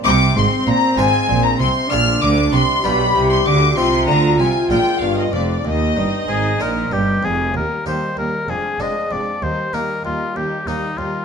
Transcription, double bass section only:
0.04 C2
0.35 G#1
0.66 A#1
0.97 G#1
1.28 A#1
1.59 C2
1.90 A#1
2.21 D2
2.52 C2
2.84 B1
3.14 C2
3.46 D2
3.77 C2
4.08 D2
4.39 C2
4.70 A#1
5.01 G1
5.33 F1
5.65 D#2
5.97 G1
6.28 G#1
6.60 A#1
6.92 G1
7.23 F1
7.55 D#2
7.86 D#2
8.17 D#2
8.49 F1
8.80 F1
9.11 F1
9.43 D#2
9.74 D#2
10.05 D#2
10.36 D#2
10.67 D#2
10.98 D#2

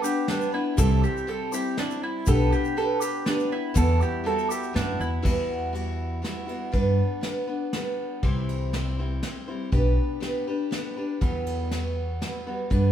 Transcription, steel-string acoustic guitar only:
0.02 B3 D4 B4
0.28 G3 B3 D4 B4
0.52 B3 D4 B4
0.77 C3 E3 G3 C4 E4 C5
1.27 G3 C4 E4 C5
1.52 G3 C4 E4 C5
1.78 G3 C4 E4 C5
2.26 B3 D4 G4 B4
2.77 B3 D4 G4 B4
3.26 B3 D4 G4 B4
3.74 E2 E3 G3 B3 E4 F#4
4.24 G3 B3 E4 F#4
4.73 G3 B3 E4 F#4
5.22 E2 E3 G3 B3 E4 F#4
5.73 G3 B3 E4 F#4
6.22 G3 B3 E4 F#4
6.47 G3 B3 E4 F#4
6.72 G3 B3 D4 B4
7.21 G3 B3 D4 B4
7.47 B3 D4 B4
7.74 G3 B3 D4 B4
8.23 C3 E3 G3 C4 E4 C5
8.73 G3 C4 E4 C5
8.99 G3 C4 E4 C5
9.24 G3 C4 E4 C5
9.48 G3 C4 E4 C5
9.72 B3 D4 G4 B4
10.20 B3 D4 G4 B4
10.47 D4 G4 B4
10.71 B3 D4 G4 B4
10.97 D4 G4 B4
11.21 E2 E3 F#3 G3 B3 B4
11.71 F#3 G3 B3 B4
12.21 F#3 G3 B3 B4
12.47 F#3 G3 B3 B4
12.70 G3 B3 D4 B4

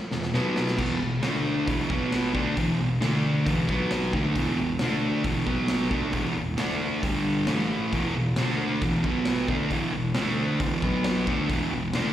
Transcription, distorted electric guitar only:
0.12 E2 B2
0.34 B2 F#3 B3
0.77 E2 B2 E3
0.99 E2 B2
1.21 D3 A3 D4
1.66 E2 B2 E3
1.89 B2 F#3 B3
2.33 D3 A3 D4
2.55 E2 B2 E3
2.80 E2 B2
3.00 D3 A3 D4
3.46 E2 B2 E3
3.69 B2 F#3 B3
4.14 D3 A3 D4
4.36 E2 B2 E3
4.59 E2 B2
4.81 D3 A3 D4
5.24 E2 B2 E3
5.46 B2 F#3 B3
5.91 D3 A3 D4
6.12 E2 B2 E3
6.34 E2 B2
6.57 D3 A3 D4
7.03 G2 D3 G3
7.47 A2 E3 A3
7.93 E2 B2 E3
8.15 E2 B2
8.37 D3 A3 D4
8.82 E2 B2 E3
9.04 B2 F#3 B3
9.48 D3 A3 D4
9.71 E2 B2 E3
9.93 E2 B2
10.15 D3 A3 D4
10.60 E2 B2 E3
10.82 B2 F#3 B3
11.27 D3 A3 D4
11.49 E2 B2 E3
11.73 E2 B2
11.95 D3 A3 D4

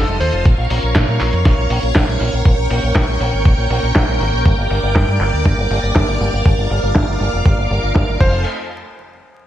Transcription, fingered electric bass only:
0.08 F1
0.20 D#2
0.33 F1
0.45 A#1
0.58 A#1
0.70 A#1
0.83 A#1
0.95 A#2
1.08 A#2
1.20 A#1
1.33 F2
1.45 A#1
1.58 A#1
1.70 A#1
1.83 A#1
1.95 A#1
2.08 A#1
2.21 A#1
2.33 A#1
2.45 A#1
2.58 A#1
2.71 A#1
2.83 A#1
2.95 A#1
3.08 A#1
3.21 A#1
3.33 G#1
3.46 A#1
3.58 A#1
3.70 A#1
3.83 A#1
3.96 A#1
4.08 A#1
4.21 G#1
4.33 A#1
4.46 G1
4.58 G1
4.70 G1
4.83 G1
4.96 G2
5.08 G2
5.20 G1
5.33 D2
5.45 G1
5.58 G1
5.71 G1
5.83 G1
5.96 G1
6.08 G1
6.21 G1
6.33 G1
6.46 G1
6.58 G1
6.71 G1
6.83 G1
6.96 G1
7.08 G1
7.20 G1
7.33 F1
7.46 G1
7.58 G1
7.70 G1
7.83 G1
7.95 G1
8.08 G1
8.21 F1

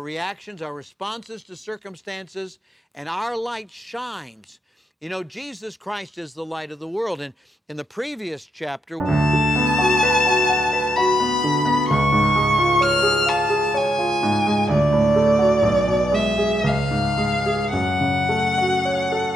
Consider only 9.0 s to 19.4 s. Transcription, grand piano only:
Already playing: F#2 D4 F#4 B4 D5
9.08 D2
9.33 D3
9.56 B3
9.78 F#4
10.03 B4
10.26 F#4
10.50 F#5
10.73 B4
10.97 F#4
11.20 B3
11.44 D3
11.65 B3
11.91 C#2
12.12 G#2
12.36 G#3
12.58 F4
12.81 C#5
13.03 G#4
13.26 F5
13.49 G#4
13.74 C#5
13.99 F4
14.23 G#2
14.47 G#3
14.69 D2
14.93 A2
15.16 A3
15.39 F#4
15.63 B1
15.88 B2
16.12 G#3
16.38 G#4
16.64 C#2
16.91 G#2
17.17 G#3
17.46 G#4
17.73 F#2
18.00 C#3
18.29 A3
18.58 F#4
18.85 C#5
19.12 A4

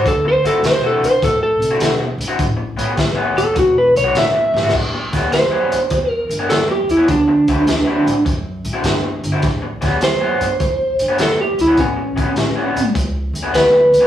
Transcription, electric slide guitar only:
0.08 A4
0.28 C5
0.47 A4
0.66 C5
0.86 A4
1.05 C5
1.24 A4
1.43 A4
3.38 A4
3.59 F#4
3.78 B4
3.97 C#5
4.18 E5
5.34 C5
6.10 A#4
6.50 A4
6.71 G4
6.91 E4
7.11 D4
10.04 C5
11.22 A4
11.41 G4
11.61 E4
11.80 C#4
13.55 B4

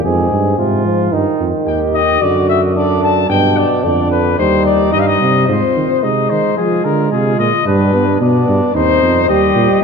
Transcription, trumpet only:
1.67 G5
1.95 D#5
2.22 D5
2.49 E5
2.77 D5
3.03 A5
3.30 G5
3.57 D5
3.83 D5
4.12 B4
4.38 C5
4.66 D5
4.92 D#5
5.00 F5
5.08 D#5
5.48 C5
6.03 D#5
6.30 C5
6.57 G#4
6.85 A#4
7.12 G#4
7.39 D#5
7.67 B4
8.21 D5
8.75 C5
9.29 D#5

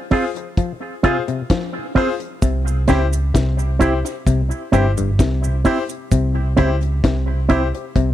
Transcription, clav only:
0.58 F3
1.04 C3
1.28 C3
1.50 F3
2.42 C3
2.88 C#3
3.34 C3
4.27 C3
4.73 G2
4.98 G2
5.19 C3
6.12 C3
6.57 C#3
7.04 C3
7.96 C3

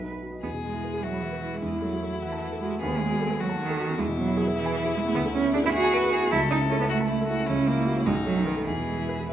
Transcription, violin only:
0.43 G#4
1.03 F#4
1.62 E4
2.81 G#4
3.40 F#4
3.99 E4
5.73 G#4
5.93 B4
6.12 G#4
6.32 A4
6.89 F#4
7.09 E4
7.27 F#4
7.47 E4
8.06 D#4
8.67 G#4
9.29 B4

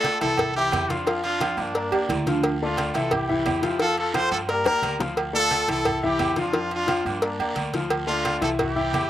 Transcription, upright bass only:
0.22 C2
0.72 F2
1.57 G2
1.92 E2
2.10 D2
2.95 C2
3.47 F2
4.32 G2
4.65 E2
4.82 D2
5.68 C2
6.20 F2
7.05 G2
7.39 E2
7.56 D2
8.42 C2
8.93 F2

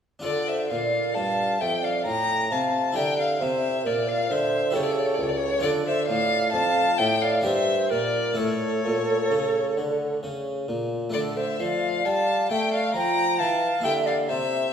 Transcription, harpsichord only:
0.19 D4 F4 A4
0.24 D3
0.71 A#2
1.17 G2
1.62 F2
2.07 A2
2.52 C3
2.92 E4 G4 A#4
2.97 D3
3.41 C3
3.86 A#2
4.31 D3
4.71 E4 G4 A4
4.76 C#3
5.19 C#2
5.59 D4 F4 A4
5.64 D3
6.09 A2
6.54 F2
7.00 A2
7.41 D4 G4 A#4
7.46 G2
7.92 A#2
8.34 A3 E4 A4
8.38 A2
8.86 A#2
9.31 C#3
9.77 D3
10.23 C#3
10.68 A#2
11.10 A3 D4 A4
11.14 D3
11.60 F3
12.06 G3
12.50 A3
12.94 F3
13.41 E3
13.80 A#3 E4 G4
13.85 D3
14.30 C3

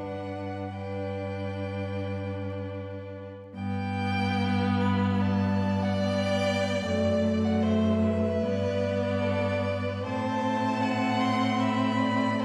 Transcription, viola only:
Already playing: D4
0.75 D4
3.56 B3
6.02 B3
6.85 A3
8.43 B3
10.05 C4
12.39 C4

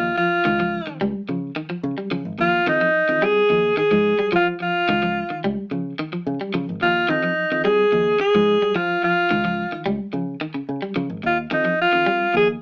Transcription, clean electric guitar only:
Already playing: F3
0.18 F3
0.45 D#3
0.60 F3
0.87 D#3
1.01 G3
1.29 F3
1.56 D#3
1.70 F3
1.98 G3
2.11 F3
2.39 F3
2.67 D#3
2.81 F3
3.09 D#3
3.22 G3
3.50 F3
3.77 D#3
3.91 F3
4.19 G3
4.32 F3
4.60 F3
4.89 D#3
5.03 F3
5.30 D#3
5.44 G3
5.71 F3
5.99 D#3
6.13 F3
6.41 G3
6.54 F3
6.81 F3
7.09 D#3
7.23 F3
7.52 D#3
7.65 G3
7.92 F3
8.20 muted clean electric guitar stroke
8.35 F3
8.62 G3
8.76 F3
9.03 F3
9.31 D#3
9.45 F3
9.72 D#3
9.86 G3
10.13 F3
10.41 D#3
10.54 C#3
10.82 G3
10.96 F3
11.23 muted clean electric guitar stroke
11.51 D#3
11.65 F3
11.93 D#3
12.06 G3
12.34 F3

